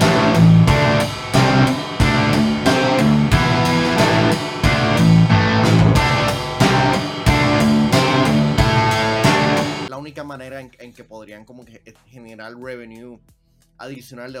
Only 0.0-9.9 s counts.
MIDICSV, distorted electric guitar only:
0, 0, Header, 1, 3, 480
1, 0, Start_track
1, 0, Tempo, 658617
1, 494, Time_signature, 4, 2, 24, 8
1, 7201, End_track
2, 0, Start_track
2, 0, Title_t, "Distorted electric guitar"
2, 0, Program_c, 0, 30
2, 3, Note_on_c, 0, 45, 96
2, 7, Note_on_c, 0, 52, 96
2, 13, Note_on_c, 0, 57, 96
2, 241, Note_off_c, 0, 45, 0
2, 243, Note_off_c, 0, 52, 0
2, 247, Note_off_c, 0, 57, 0
2, 249, Note_on_c, 0, 45, 59
2, 253, Note_on_c, 0, 52, 68
2, 443, Note_off_c, 0, 45, 0
2, 446, Note_off_c, 0, 52, 0
2, 491, Note_on_c, 0, 50, 82
2, 493, Note_on_c, 0, 57, 92
2, 497, Note_on_c, 0, 62, 100
2, 726, Note_off_c, 0, 50, 0
2, 726, Note_off_c, 0, 57, 0
2, 729, Note_off_c, 0, 62, 0
2, 979, Note_on_c, 0, 48, 87
2, 983, Note_on_c, 0, 55, 85
2, 986, Note_on_c, 0, 60, 98
2, 1210, Note_off_c, 0, 48, 0
2, 1212, Note_off_c, 0, 55, 0
2, 1214, Note_off_c, 0, 60, 0
2, 1457, Note_on_c, 0, 50, 89
2, 1462, Note_on_c, 0, 57, 110
2, 1464, Note_on_c, 0, 62, 109
2, 1689, Note_off_c, 0, 50, 0
2, 1692, Note_off_c, 0, 57, 0
2, 1693, Note_off_c, 0, 62, 0
2, 1702, Note_on_c, 0, 50, 66
2, 1706, Note_on_c, 0, 57, 73
2, 1891, Note_off_c, 0, 50, 0
2, 1893, Note_off_c, 0, 57, 0
2, 1937, Note_on_c, 0, 60, 94
2, 1938, Note_on_c, 0, 67, 94
2, 1941, Note_on_c, 0, 72, 104
2, 2169, Note_off_c, 0, 60, 0
2, 2169, Note_off_c, 0, 67, 0
2, 2171, Note_off_c, 0, 72, 0
2, 2178, Note_on_c, 0, 50, 64
2, 2183, Note_on_c, 0, 57, 65
2, 2369, Note_off_c, 0, 50, 0
2, 2371, Note_off_c, 0, 57, 0
2, 2418, Note_on_c, 0, 52, 85
2, 2424, Note_on_c, 0, 59, 91
2, 2426, Note_on_c, 0, 64, 100
2, 2885, Note_off_c, 0, 52, 0
2, 2890, Note_on_c, 0, 45, 87
2, 2891, Note_off_c, 0, 59, 0
2, 2892, Note_off_c, 0, 64, 0
2, 2894, Note_on_c, 0, 52, 96
2, 2895, Note_on_c, 0, 57, 95
2, 3126, Note_off_c, 0, 45, 0
2, 3128, Note_off_c, 0, 52, 0
2, 3128, Note_off_c, 0, 57, 0
2, 3378, Note_on_c, 0, 50, 86
2, 3380, Note_on_c, 0, 57, 90
2, 3383, Note_on_c, 0, 62, 106
2, 3609, Note_off_c, 0, 50, 0
2, 3610, Note_off_c, 0, 57, 0
2, 3612, Note_off_c, 0, 62, 0
2, 3618, Note_on_c, 0, 45, 63
2, 3622, Note_on_c, 0, 52, 70
2, 3808, Note_off_c, 0, 45, 0
2, 3811, Note_off_c, 0, 52, 0
2, 3860, Note_on_c, 0, 45, 84
2, 3864, Note_on_c, 0, 52, 88
2, 3871, Note_on_c, 0, 57, 95
2, 4091, Note_off_c, 0, 45, 0
2, 4092, Note_off_c, 0, 52, 0
2, 4096, Note_off_c, 0, 57, 0
2, 4103, Note_on_c, 0, 45, 58
2, 4108, Note_on_c, 0, 52, 61
2, 4291, Note_off_c, 0, 45, 0
2, 4293, Note_off_c, 0, 52, 0
2, 4338, Note_on_c, 0, 50, 87
2, 4342, Note_on_c, 0, 57, 89
2, 4347, Note_on_c, 0, 62, 102
2, 4569, Note_off_c, 0, 50, 0
2, 4571, Note_off_c, 0, 57, 0
2, 4574, Note_off_c, 0, 62, 0
2, 4814, Note_on_c, 0, 48, 91
2, 4819, Note_on_c, 0, 55, 91
2, 4823, Note_on_c, 0, 60, 96
2, 5047, Note_off_c, 0, 48, 0
2, 5050, Note_off_c, 0, 55, 0
2, 5051, Note_off_c, 0, 60, 0
2, 5293, Note_on_c, 0, 50, 90
2, 5299, Note_on_c, 0, 57, 103
2, 5303, Note_on_c, 0, 62, 102
2, 5522, Note_off_c, 0, 50, 0
2, 5525, Note_off_c, 0, 57, 0
2, 5531, Note_off_c, 0, 62, 0
2, 5531, Note_on_c, 0, 50, 62
2, 5534, Note_on_c, 0, 57, 71
2, 5724, Note_off_c, 0, 50, 0
2, 5726, Note_off_c, 0, 57, 0
2, 5776, Note_on_c, 0, 60, 76
2, 5779, Note_on_c, 0, 67, 95
2, 5780, Note_on_c, 0, 72, 101
2, 6008, Note_off_c, 0, 60, 0
2, 6009, Note_off_c, 0, 67, 0
2, 6010, Note_off_c, 0, 72, 0
2, 6016, Note_on_c, 0, 50, 58
2, 6017, Note_on_c, 0, 57, 64
2, 6207, Note_off_c, 0, 50, 0
2, 6208, Note_off_c, 0, 57, 0
2, 6252, Note_on_c, 0, 57, 85
2, 6255, Note_on_c, 0, 64, 86
2, 6257, Note_on_c, 0, 69, 100
2, 6725, Note_off_c, 0, 57, 0
2, 6727, Note_off_c, 0, 64, 0
2, 6728, Note_off_c, 0, 69, 0
2, 6739, Note_on_c, 0, 50, 84
2, 6743, Note_on_c, 0, 57, 93
2, 6746, Note_on_c, 0, 62, 103
2, 6969, Note_off_c, 0, 50, 0
2, 6971, Note_off_c, 0, 57, 0
2, 6973, Note_off_c, 0, 62, 0
2, 7201, End_track
3, 0, Start_track
3, 0, Title_t, "Muted distorted electric guitar strokes"
3, 737, Note_on_c, 9, 29, 57
3, 809, Note_off_c, 9, 29, 0
3, 1214, Note_on_c, 9, 29, 57
3, 1287, Note_off_c, 9, 29, 0
3, 3137, Note_on_c, 9, 29, 55
3, 3210, Note_off_c, 9, 29, 0
3, 4581, Note_on_c, 9, 29, 54
3, 4654, Note_off_c, 9, 29, 0
3, 5055, Note_on_c, 9, 29, 52
3, 5128, Note_off_c, 9, 29, 0
3, 6978, Note_on_c, 9, 29, 55
3, 7051, Note_off_c, 9, 29, 0
3, 7201, End_track
0, 0, End_of_file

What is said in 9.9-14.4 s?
la única manera en, que podrían como que generar revenue adicional de